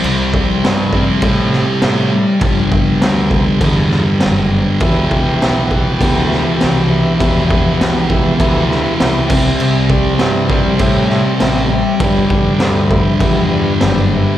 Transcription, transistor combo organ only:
\new Staff \with { instrumentName = "Transistor combo organ" } { \time 4/4 \key e \minor \tempo 4 = 100 r1 | r1 | <g' b' e''>8 <g' b' g''>8 <g' b' e''>8 <g' b' fis''>8 <g' b' g''>8 <g' b' e''>8 <g' b' g''>8 <g' b' e''>8 | <g' b' e''>8 <g' b' e''>8 <g' b' fis''>8 <g' b' e''>8 <g' b' e''>8 <g' b' e''>8 <g' b' e''>8 <g' c'' e''>8~ |
<g' c'' e''>8 <g' c'' d''>8 <g' c'' e''>8 <g' c'' d''>8 <g' c'' e''>8 <g' c'' e''>8 <g' c'' e''>8 <g' c'' e''>8 | <g' b' d''>8 <g' b' d''>8 <g' b' d''>8 <g' b' e''>8 <g' b' e''>8 <g' b' d''>8 <g' b' d''>8 <g' b' e''>8 | }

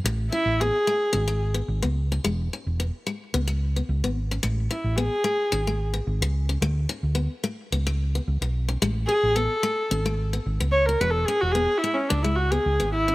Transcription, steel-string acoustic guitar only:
\new Staff \with { instrumentName = "Steel-string acoustic guitar" } { \time 4/4 \key a \major \tempo 4 = 110 r8 cis'8 b8 a8 cis'16 a8 b8 b8 cis'16 | gis8 cis'8 b8 gis8 b16 gis8 b8 b8 cis'16 | gis8 cis'8 b8 a8 cis'16 a8 b8 r8 cis'16 | a8 cis'8 b8 a8 b16 a8 b8 b8 cis'16 |
gis8 cis'8 b8 a8 cis'16 a8 b8 b8 cis'16 | gis8 cis'8 b8 gis8 r16 gis8 b8 b8 cis'16 | }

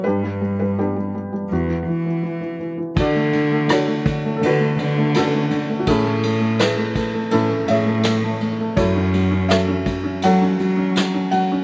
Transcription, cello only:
\new Staff \with { instrumentName = "Cello" } { \clef bass \time 4/4 \key d \lydian \tempo 4 = 82 g,2 e,8 e4. | d2 d8 d4. | a,2 a,8 a,4. | fis,2 fis8 fis4. | }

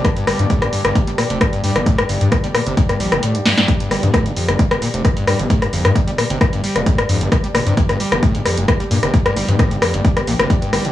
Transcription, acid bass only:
\new Staff \with { instrumentName = "Acid bass" } { \clef bass \time 4/4 \key g \minor \tempo 4 = 132 g,16 g,16 g16 bes,16 a,16 g,16 g,16 g,16 g,16 g16 bes,16 c16 g,16 g,16 g16 bes,16 | a,16 g,16 g,16 g,16 g,16 g16 bes,16 c16 g,16 g,16 g16 bes,16 a,16 g,16 g,16 g,16 | g,16 g,16 g16 bes,16 a,16 g,16 f,16 g,16 g,16 g16 bes,16 c16 g,16 g,16 g16 bes,16 | a,16 g,16 f,16 g,16 g,16 g16 bes,16 c16 g,16 g,16 g16 bes,16 a,16 g,16 f,16 g,16 |
g,16 g16 bes,16 c16 g,16 g,16 g16 bes,16 a,16 g,16 f,16 g,16 g,16 g16 bes,16 c16 | g,16 g,16 g16 bes,16 a,16 g,16 f,16 g,16 g,16 g16 bes,16 c16 g,16 g,16 g16 bes,16 | }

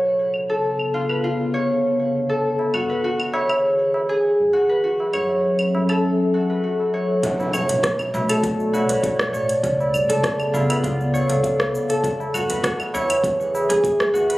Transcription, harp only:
\new Staff \with { instrumentName = "Harp" } { \time 4/4 \key cis \phrygian \tempo 4 = 100 r8. a'16 r8 eis'16 b'16 eis'16 r16 cis''16 r4 a'16 | r8 fis'16 b'16 fis'16 r16 cis''16 r4 gis'16 r8 fis'16 b'16 | fis'16 r16 cis''16 r4 a'16 r8 fis'16 b'16 fis'16 r16 cis''16 r16 | fis'16 r16 cis''16 r4 a'16 r8 fis'16 b'16 fis'16 r16 cis''16 r16 |
r8. a'16 r8 eis'16 b'16 eis'16 r16 cis''16 r4 a'16 | r8 fis'16 b'16 fis'16 r16 cis''16 r4 gis'16 r8 fis'16 b'16 | }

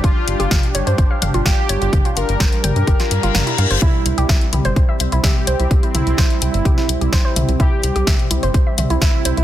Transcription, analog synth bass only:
\new Staff \with { instrumentName = "Analog synth bass" } { \clef bass \time 4/4 \key c \phrygian \tempo 4 = 127 g,,16 r16 g,,16 g,,16 g,,16 r16 g,,16 g,16 g,,16 r16 g,,16 g,,16 g,,16 r16 g,,16 g,,16 | g,,16 r16 g,,16 g,,16 g,,16 r16 g,,16 g,16 g,,16 r16 g,16 g,,16 g,,16 r16 g,16 g,,16 | c,16 r16 c,16 c,16 c,16 r16 c,16 g,,16 c,16 r16 c,16 c,16 c,16 r16 c,16 c,16 | c,16 r16 c,16 c,16 c,16 r16 c,16 g,,16 c,16 r16 c,16 c,16 c,16 r16 c,16 c,16 |
c,16 r16 c,16 c,16 c,16 r16 c,16 g,,16 c,16 r16 c,16 c,16 c,16 r16 c,16 c,16 | }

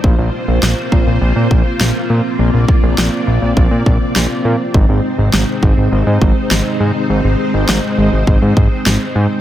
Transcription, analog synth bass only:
\new Staff \with { instrumentName = "Analog synth bass" } { \clef bass \time 4/4 \key bes \mixolydian \tempo 4 = 102 bes,,16 bes,,16 r16 bes,,16 bes,,16 r16 bes,,16 bes,,16 bes,,16 bes,16 bes,,16 r16 bes,,16 r16 bes,16 r16 | bes,,16 bes,,16 r16 bes,,16 bes,,16 r16 bes,,16 bes,,16 bes,,16 bes,16 bes,,16 r16 bes,,16 r16 bes,16 r16 | aes,,16 aes,,16 r16 aes,,16 aes,,16 r16 aes,,16 aes,,16 aes,,16 aes,16 aes,,16 r16 aes,,16 r16 aes,16 r16 | aes,,16 aes,,16 r16 aes,,16 aes,,16 r16 aes,,16 aes,,16 aes,,16 aes,16 aes,,16 r16 aes,,16 r16 aes,16 r16 | }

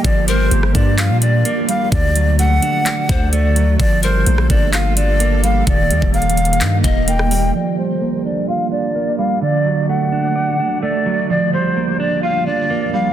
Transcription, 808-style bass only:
\new Staff \with { instrumentName = "808-style bass" } { \clef bass \time 4/4 \key g \minor \tempo 4 = 128 g,,4 g,,8 g,8. bes,8. r4 | d,4. r4 d,4. | g,,4 bes,,8 g,,2~ g,,8 | ees,,8 ees,16 ees,,4~ ees,,16 g,8 ees,,4. |
r1 | r1 | r1 | }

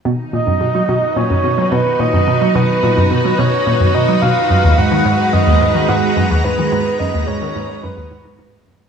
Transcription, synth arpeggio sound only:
\new Staff \with { instrumentName = "Synth arpeggio sound" } { \clef bass \time 4/4 \key b \major \tempo 4 = 108 b,16 r16 ais,16 fis,16 b,16 fis16 b,16 r16 ais,16 fis,16 b,16 fis16 b,16 r16 ais,16 fis,16 | b,16 fis16 b,16 r16 ais,16 fis,16 b,16 fis16 b,16 r16 ais,16 fis,16 b,16 fis16 b,16 r16 | fis,16 dis,16 gis,16 dis16 gis,16 r16 fis,16 dis,16 gis,16 dis16 gis,16 r16 fis,16 dis,16 gis,16 dis16 | gis,16 r16 fis,16 dis,16 gis,16 dis16 gis,16 r16 fis,16 dis,16 gis,16 gis,16 gis,16 r16 fis,16 gis,16 | }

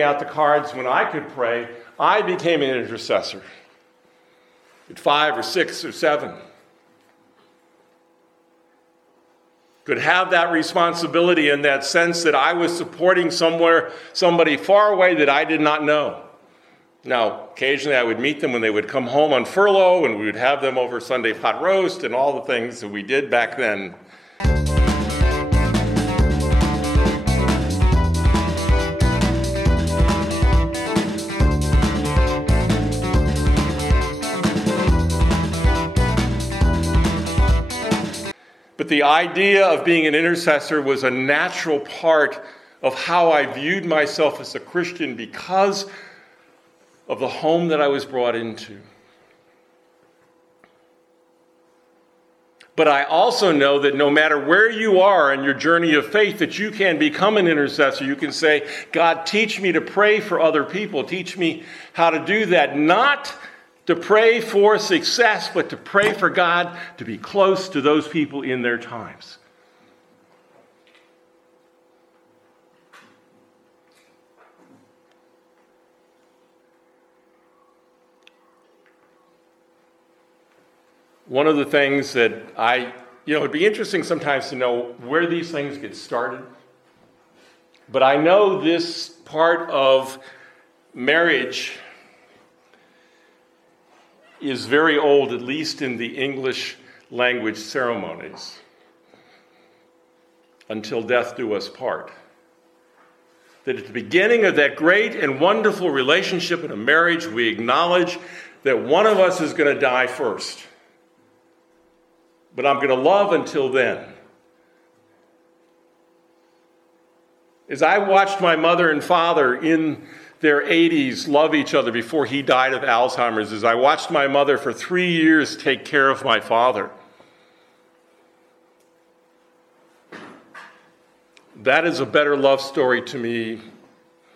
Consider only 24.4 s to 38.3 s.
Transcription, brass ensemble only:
\new Staff \with { instrumentName = "Brass ensemble" } { \time 4/4 \key e \minor \tempo 4 = 138 <d' fis' a' c''>16 r16 <d' fis' a' c''>8 r8. <d' fis' a' c''>8 r16 <d' fis' a' c''>16 r4 r16 | <d' fis' a' c''>16 r16 <d' fis' a' c''>16 r4 <d' fis' a' c''>16 r8. <d' fis' a' b'>16 r4 | <d' e' g' b'>16 r16 <d' e' g' b'>8 r8. <d' e' g' b'>8 r16 <d' e' g' b'>16 r4 r16 | <d' e' g' b'>16 r16 <d' e' g' b'>16 r4 <d' e' g' b'>16 r8. <d' e' g' a'>16 r4 |
<d' fis' a' c''>16 r16 <d' fis' a' c''>8 r8. <d' fis' a' c''>8 r16 <d' fis' a' c''>16 r4 r16 | <d' fis' a' c''>16 r16 <d' fis' a' c''>16 r4 <d' fis' a' c''>16 r4. <d' fis' a' c''>16 <d' fis' a' c''>16 | <d' e' g' b'>16 r16 <d' e' g' b'>8 r8. <d' e' g' b'>8 r16 <d' e' g' b'>16 r4 r16 | <d' e' g' b'>16 r16 <d' e' g' b'>16 r4 <d' e' g' b'>16 r8. <d' e' g' a'>16 r4 | }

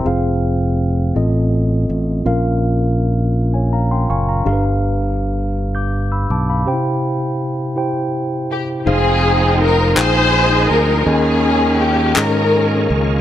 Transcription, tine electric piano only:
<<
  \new Staff \with { instrumentName = "Tine electric piano" } { \time 6/8 \key c \phrygian \tempo 4. = 54 << { <c'' g''>16 r2 r8. | r4. r16 <des'' aes''>16 <f'' bes''>16 <g'' c'''>16 <f'' aes'' des'''>16 <f'' bes''>16~ | <f'' bes''>16 r4. <d''' g'''>8 <b'' e'''>16 <a'' d'''>16 <f'' b''>16~ | <f'' b''>16 r2 r8. |
\key f \minor r2. | r2. | } \\ { <c' f' aes' f''>4 r8 <c' f' a' ees''>4 r8 | <des' f' bes' f''>4 r2 | <d' g' a' b' f''>4 r2 | <des' e' g' c'' g''>4 r8 <e' g' c'' g''>4 r8 |
<ees' aes' c'' f''>4 r8 <ees' aes' c'' g''>4 r8 | <des' aes' bes' ees''>4 r8 <des' aes' bes' ees''>4 r8 | } >> }
  \new Staff \with { instrumentName = "Tine electric piano" } { \clef bass \time 6/8 \key c \phrygian r4. a,4. | bes,4. r4. | g,4. r4. | c4. r4. |
\key f \minor r2. | ees4. r4. | }
>>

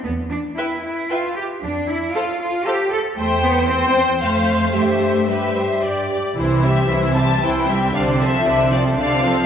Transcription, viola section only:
\new Staff \with { instrumentName = "Viola section" } { \time 3/4 \key c \major \tempo 4 = 115 r4 b'4 b'4 | r4 a'4 a'4 | c''4 c''4 c''4 | g'4 g'4 g'8 r8 |
<e e'>8 <g c'>8 <e e'>8 <g c'>8 <e e'>8 <g c'>8 | <d d'>8 <f c'>8 <d d'>8 <f c'>8 <d d'>8 <f c'>8 | }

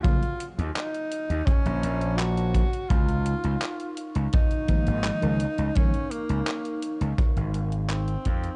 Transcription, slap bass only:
\new Staff \with { instrumentName = "Slap bass" } { \clef bass \time 4/4 \key des \major \tempo 4 = 84 r8. ees,16 r8. ees,16 r16 bes,,16 bes,,4 r8 | des,8 r16 des,16 r8. des,16 r8. aes,,16 r16 des,16 r16 des,16 | r8. des,16 r8. des,16 r16 aes,,4 r16 f,16 r16 | }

